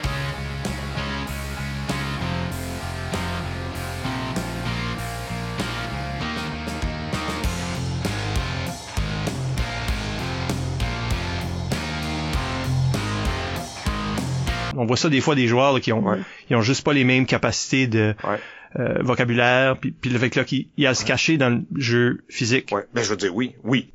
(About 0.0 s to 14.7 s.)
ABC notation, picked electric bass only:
X:1
M:4/4
L:1/8
Q:1/4=98
K:Fm
V:1 name="Picked electric bass" clef=bass
D,, D,, D,, D,, D,, D,, D,, F,,, | F,,, F,,, F,,, F,,, F,,, B,,, B,,, B,,, | B,,, B,,, B,,, D,, E,, E,, E,, E,, | F,,, F,,, A,,, F,,, z A,,, F,,, B,,, |
A,,, F,,, F,,, B,,, F,,, F,,, E,,2 | F,,, F,,, A,,, F,,, z A,,, F,,, B,,, |]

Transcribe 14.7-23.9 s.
On voit ça des fois des joueurs là, qui ont Ouais. ils ont juste pas les mêmes capacités de Ouais. euh, vocabulaire puis, puis le fait que là qu'il il y a à se cacher dans le jeu physique. Ouais. Ben, je veux dire, oui, oui.